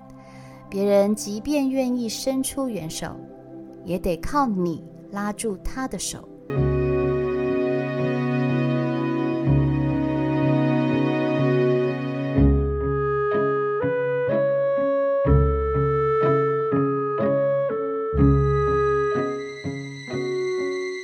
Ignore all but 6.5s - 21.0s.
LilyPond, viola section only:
\new Staff \with { instrumentName = "Viola section" } { \time 3/4 \key b \mixolydian \tempo 4 = 62 <b fis'>2. | <b fis'>2. | r4 <gis e'>4 <gis e'>4 | r4 <e e'>4 <gis e'>4 |
r4 <b fis'>4 <b fis'>4 | }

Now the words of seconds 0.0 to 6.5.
别人即便愿意伸出援手，也得靠你。拉住他的手，